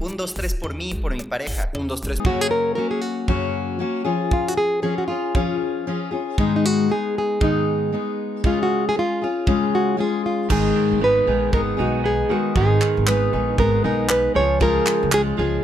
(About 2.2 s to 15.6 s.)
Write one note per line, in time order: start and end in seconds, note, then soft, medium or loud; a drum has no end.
2.25 2.77 F#2 medium
2.25 2.77 C#3 medium
2.25 2.75 F#3 medium
2.25 2.76 A#3 medium
2.25 2.78 C#4 medium
2.25 2.41 F#4 medium
2.25 2.77 F#4 medium
2.25 kick loud
2.41 2.50 G#4 medium
2.51 2.74 A#4 medium
2.75 3.27 F#3 soft
2.75 3.27 A#3 medium
2.75 3.28 C#4 medium
2.75 3.28 F#4 medium
2.75 2.90 A#4 medium
2.91 3.01 G#4 medium
3.01 3.54 F#4 medium
3.28 3.80 F#2 medium
3.28 3.80 C#3 medium
3.28 3.78 F#3 medium
3.28 3.79 A#3 medium
3.28 3.80 C#4 medium
3.28 3.80 F#4 medium
3.28 kick medium
3.79 4.05 F#3 medium
3.79 4.05 A#3 medium
3.79 4.04 C#4 medium
3.79 4.04 F#4 medium
4.04 4.81 F3 soft
4.04 4.82 C#4 medium
4.04 4.83 F4 medium
4.04 4.84 G#4 medium
4.31 4.48 F4 medium
4.31 kick medium
4.48 4.57 F#4 medium
4.57 4.82 G#4 medium
4.82 5.08 F3 soft
4.82 5.09 C#4 medium
4.82 5.08 F4 medium
4.82 4.98 G#4 loud
4.82 5.07 G#4 medium
4.98 5.07 F#4 medium
5.08 5.34 C#4 soft
5.08 5.56 F4 medium
5.08 5.34 F4 soft
5.08 5.34 G#4 soft
5.35 5.86 F3 medium
5.35 5.86 C#4 medium
5.35 5.87 F4 medium
5.35 5.89 G#4 medium
5.35 kick medium
5.87 6.12 F3 medium
5.87 6.12 C#4 medium
5.87 6.11 F4 medium
5.87 6.10 G#4 medium
6.11 6.38 C#4 soft
6.11 6.38 F4 soft
6.11 6.37 G#4 soft
6.38 6.90 G#2 medium
6.38 6.90 D#3 medium
6.38 6.89 G#3 medium
6.38 6.89 B3 medium
6.38 6.90 D#4 medium
6.38 6.55 D#4 medium
6.38 6.91 G#4 medium
6.38 kick medium
6.56 6.65 D#4 medium
6.65 6.91 F#4 medium
6.89 7.40 G#3 medium
6.89 7.40 B3 medium
6.89 7.40 D#4 medium
6.89 7.41 G#4 medium
6.89 7.17 G#4 medium
7.18 7.43 G#4 medium
7.40 7.92 G#2 medium
7.40 7.92 D#3 medium
7.40 7.92 G#3 medium
7.40 7.92 B3 medium
7.40 7.93 D#4 medium
7.40 8.16 D#4 medium
7.40 7.94 G#4 medium
7.40 kick loud
7.92 8.44 G#3 medium
7.92 8.44 B3 medium
7.92 8.44 D#4 medium
7.92 8.45 G#4 medium
8.43 8.95 C#3 medium
8.43 8.95 G#3 medium
8.43 8.95 C#4 medium
8.43 8.95 F4 medium
8.43 8.61 F4 medium
8.43 8.97 G#4 medium
8.43 kick medium
8.63 8.88 F#4 medium
8.89 8.97 G#4 medium
8.96 9.21 G#3 soft
8.96 9.22 C#4 soft
8.96 9.22 F4 soft
8.96 9.23 F4 medium
8.96 9.20 G#4 medium
9.22 9.46 C#4 soft
9.22 9.47 F4 soft
9.22 10.22 F4 medium
9.22 9.47 G#4 soft
9.46 9.98 C#3 medium
9.46 9.97 G#3 medium
9.46 9.97 C#4 medium
9.46 9.97 F4 medium
9.46 9.99 G#4 medium
9.46 kick medium
9.75 10.00 F#4 medium
9.97 10.49 G#3 medium
9.97 10.50 C#4 medium
9.97 10.50 F4 medium
9.97 10.50 G#4 medium
9.97 10.26 G#4 medium
10.26 10.51 F4 medium
10.49 10.71 G#1 medium
10.49 11.01 G#2 medium
10.49 11.01 D#3 medium
10.49 10.75 D#3 medium
10.49 11.00 G#3 medium
10.49 11.00 B3 medium
10.49 11.00 D#4 medium
10.49 11.02 G#4 medium
10.49 11.04 G#4 medium
10.49 kick medium
10.49 crash medium
10.76 11.26 D#3 medium
10.91 11.21 G#1 medium
11.00 11.27 G#3 soft
11.00 11.27 B3 soft
11.00 11.52 B3 medium
11.00 11.26 D#4 medium
11.00 11.26 G#4 medium
11.00 11.53 B4 medium
11.27 11.53 A#1 medium
11.27 12.29 D#3 medium
11.27 11.51 G#3 soft
11.27 11.52 B3 soft
11.27 11.53 D#4 soft
11.27 11.53 G#4 soft
11.52 11.74 G#1 loud
11.52 11.78 G#3 medium
11.52 11.77 B3 medium
11.52 12.03 B3 medium
11.52 11.77 D#4 medium
11.52 11.76 G#4 medium
11.52 11.61 A#4 medium
11.52 kick loud
11.77 12.21 B1 medium
11.77 12.31 G#3 soft
11.77 12.30 B3 soft
11.77 12.29 D#4 soft
11.77 13.83 D#4 medium
11.77 12.04 F#4 medium
11.77 12.29 G#4 soft
12.04 13.06 B3 medium
12.04 12.32 G#4 medium
12.29 12.55 D#3 medium
12.29 12.55 G#3 soft
12.29 12.55 B3 soft
12.29 12.55 D#4 soft
12.29 12.57 F#4 medium
12.29 12.55 G#4 medium
12.56 12.77 G#1 loud
12.56 13.07 G#2 medium
12.56 12.80 D#3 medium
12.56 13.07 D#3 medium
12.56 13.07 G#3 medium
12.56 13.07 B3 medium
12.56 13.08 D#4 medium
12.56 13.09 G#4 medium
12.56 13.07 G#4 medium
12.56 kick medium
12.81 13.31 D#3 medium
12.81 clap medium
12.97 13.27 G#1 medium
13.07 13.33 G#3 soft
13.07 13.57 B3 medium
13.07 13.34 B3 medium
13.07 13.33 D#4 medium
13.07 13.32 G#4 medium
13.07 13.59 B4 medium
13.07 clap loud
13.33 13.54 A#1 medium
13.33 14.35 D#3 soft
13.33 13.57 G#3 soft
13.33 13.58 B3 soft
13.33 13.59 D#4 soft
13.33 13.59 G#4 soft
13.58 13.80 G#1 medium
13.58 13.84 G#3 medium
13.58 14.08 B3 medium
13.58 13.84 B3 medium
13.58 13.83 D#4 medium
13.58 13.83 G#4 medium
13.58 13.84 A#4 medium
13.58 kick loud
13.84 14.26 B1 medium
13.84 14.60 G#3 soft
13.84 14.36 B3 soft
13.84 14.42 D#4 medium
13.84 14.36 D#4 soft
13.84 14.35 G#4 medium
13.84 14.10 A#4 medium
14.09 14.42 B3 medium
14.09 14.36 B4 medium
14.09 clap loud
14.35 14.78 C#2 medium
14.35 14.60 F3 medium
14.35 14.59 C#4 soft
14.35 14.60 F4 soft
14.35 14.60 G#4 medium
14.35 14.62 C#5 loud
14.60 15.12 C#3 medium
14.60 14.85 F3 medium
14.60 15.10 G#3 medium
14.60 15.12 C#4 medium
14.60 15.11 F4 medium
14.60 15.12 G#4 medium
14.60 15.14 A#4 medium
14.60 kick medium
14.86 15.37 F3 medium
14.86 clap medium
15.03 15.32 C#2 medium
15.11 15.38 G#3 medium
15.11 15.62 G#3 medium
15.11 15.38 C#4 medium
15.11 15.37 F4 medium
15.11 15.36 G#4 medium
15.11 15.21 G#4 loud
15.11 clap loud
15.37 15.60 C#2 medium
15.37 15.64 F3 medium
15.37 15.62 C#4 soft
15.37 15.63 F4 medium
15.37 15.64 G#4 medium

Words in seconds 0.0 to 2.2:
Un, dos, tres por mí y por mi pareja. Un, dos, tres